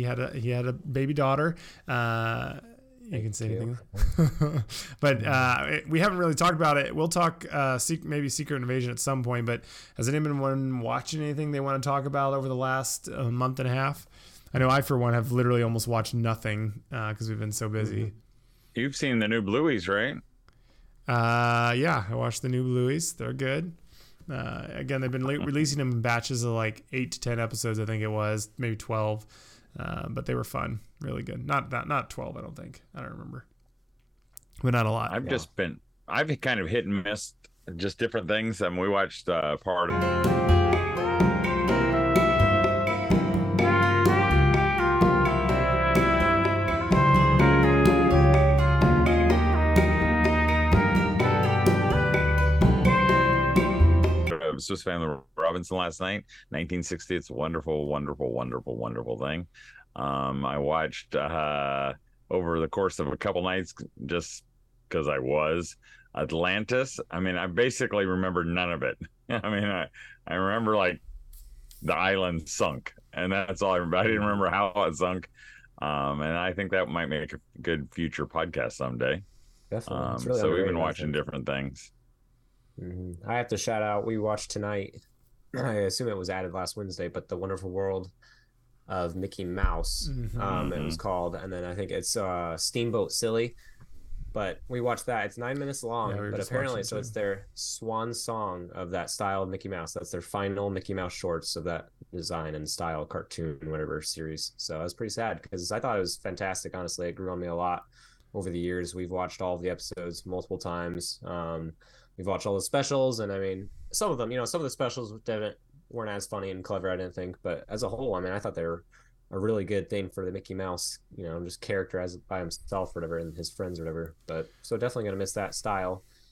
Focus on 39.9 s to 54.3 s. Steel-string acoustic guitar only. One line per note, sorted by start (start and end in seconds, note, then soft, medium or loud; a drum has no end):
39.90 40.24 C3 medium
39.90 40.24 F3 medium
39.90 40.24 G#3 medium
39.90 40.24 C4 medium
39.90 40.25 F4 medium
40.25 40.48 C3 medium
40.25 40.48 F3 medium
40.25 40.48 G#3 medium
40.25 40.48 C4 medium
40.25 40.48 F4 medium
40.49 40.72 G#3 soft
40.49 40.72 C4 soft
40.49 40.72 F4 soft
40.73 muted steel-string acoustic guitar stroke medium
40.96 41.20 G#3 soft
40.96 41.20 C4 soft
40.96 41.19 F4 soft
41.20 41.66 C3 medium
41.20 41.67 F3 medium
41.20 41.67 G#3 medium
41.20 41.67 C4 medium
41.20 41.68 F4 medium
41.67 42.14 C3 medium
41.67 42.14 E3 medium
41.67 42.15 A#3 medium
41.67 42.15 C4 medium
41.67 42.15 E4 medium
42.15 42.38 C3 medium
42.15 42.39 E3 medium
42.15 42.39 A#3 medium
42.15 42.38 C4 medium
42.15 42.37 E4 medium
42.39 42.62 A#3 soft
42.39 42.62 C4 soft
42.39 42.62 E4 medium
42.63 muted steel-string acoustic guitar stroke medium
42.87 43.11 A#3 soft
42.87 43.10 C4 soft
42.87 43.10 E4 soft
43.10 43.57 C3 medium
43.10 43.58 E3 medium
43.10 43.57 A#3 medium
43.10 43.58 C4 medium
43.10 43.58 E4 medium
43.58 44.04 C#3 medium
43.58 44.05 F3 medium
43.58 44.05 A#3 medium
43.58 44.05 F4 medium
43.58 44.06 G4 medium
44.05 44.29 C#3 medium
44.05 44.29 F3 medium
44.05 44.29 A#3 medium
44.05 44.29 F4 medium
44.05 44.29 G4 medium
44.30 44.52 A#3 soft
44.30 44.52 F4 soft
44.30 44.52 G4 soft
44.53 muted steel-string acoustic guitar stroke medium
44.77 44.99 A#3 soft
44.77 45.00 F4 soft
44.77 45.00 G4 soft
45.00 45.48 F3 medium
45.00 45.48 A#3 medium
45.00 45.48 F4 medium
45.00 45.48 G4 medium
45.48 45.95 C3 medium
45.48 45.95 E3 medium
45.48 45.96 G3 medium
45.48 45.96 C4 medium
45.48 45.96 E4 medium
45.96 46.19 C3 medium
45.96 46.19 E3 medium
45.96 46.20 G3 medium
45.96 46.20 C4 medium
45.96 46.19 E4 medium
46.20 46.43 G3 soft
46.20 46.43 C4 soft
46.20 46.43 E4 soft
46.44 muted steel-string acoustic guitar stroke medium
46.67 46.90 G3 soft
46.67 46.91 C4 soft
46.67 46.91 E4 soft
46.90 47.37 C3 medium
46.90 47.38 E3 medium
46.90 47.38 G3 medium
46.90 47.39 C4 medium
46.90 47.39 E4 medium
47.38 47.85 C#3 medium
47.38 47.85 F3 medium
47.38 47.85 G#3 medium
47.38 47.86 C#4 medium
47.38 47.86 F4 medium
47.86 48.10 C#3 medium
47.86 48.09 F3 medium
47.86 48.09 G#3 medium
47.86 48.09 C#4 medium
47.86 48.08 F4 medium
48.09 48.33 G#3 soft
48.09 48.33 C#4 soft
48.09 48.33 F4 soft
48.34 muted steel-string acoustic guitar stroke soft
48.81 49.04 C#3 medium
48.81 49.04 F3 medium
48.81 49.05 G#3 medium
48.81 49.05 C#4 medium
48.81 49.04 F4 medium
49.05 49.29 G#3 soft
49.05 49.29 C#4 soft
49.05 49.28 F4 soft
49.29 49.76 D#3 medium
49.29 49.76 A#3 medium
49.29 49.76 D#4 medium
49.29 49.77 G4 medium
49.77 50.00 D#3 medium
49.77 50.00 A#3 medium
49.77 50.00 D#4 medium
49.77 50.00 G4 medium
50.01 50.24 A#3 soft
50.01 50.24 D#4 soft
50.01 50.24 G4 soft
50.25 muted steel-string acoustic guitar stroke soft
50.71 50.94 D#3 medium
50.71 50.95 A#3 medium
50.71 50.94 D#4 medium
50.71 50.94 G4 medium
50.95 51.19 A#3 soft
50.95 51.18 D#4 soft
50.95 51.18 G4 medium
51.19 51.65 B2 medium
51.19 51.66 D3 medium
51.19 51.66 G3 medium
51.19 51.66 B3 medium
51.19 51.66 G4 medium
51.66 51.89 B2 medium
51.66 51.90 D3 medium
51.66 51.90 G3 medium
51.66 51.90 B3 medium
51.66 51.89 G4 medium
51.90 52.13 G3 soft
51.90 52.13 B3 soft
51.90 52.13 G4 soft
52.14 muted steel-string acoustic guitar stroke medium
52.62 52.84 B2 medium
52.62 52.84 D3 medium
52.62 52.85 G3 medium
52.62 52.85 B3 medium
52.62 52.84 G4 medium
52.85 53.09 G3 soft
52.85 53.09 B3 soft
52.85 53.08 G4 soft
53.10 53.56 C3 medium
53.10 53.56 E3 medium
53.10 53.56 G3 medium
53.10 53.56 C4 medium
53.10 53.57 E4 medium
53.57 53.79 C3 medium
53.57 53.80 E3 medium
53.57 53.80 G3 medium
53.57 53.80 C4 medium
53.57 53.79 E4 medium
53.81 54.04 G3 soft
53.81 54.03 C4 soft
53.81 54.03 E4 soft
54.05 muted steel-string acoustic guitar stroke soft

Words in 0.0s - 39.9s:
had a he had a baby daughter. Uh, you can say anything, but uh, we haven't really talked about it. We'll talk uh, maybe Secret Invasion at some point. But has anyone watching anything they want to talk about over the last month and a half? I know I, for one, have literally almost watched nothing because we've been so busy. Mm-hmm. You've seen the new Blueys, right? Uh, yeah, I watched the new Blueys. They're good. Uh, again, they've been releasing them in batches of like eight to ten episodes. I think it was maybe twelve, uh, but they were fun, really good. Not not not twelve, I don't think. I don't remember, but not a lot. I've yeah. just been I've kind of hit and missed just different things. I And we watched uh, part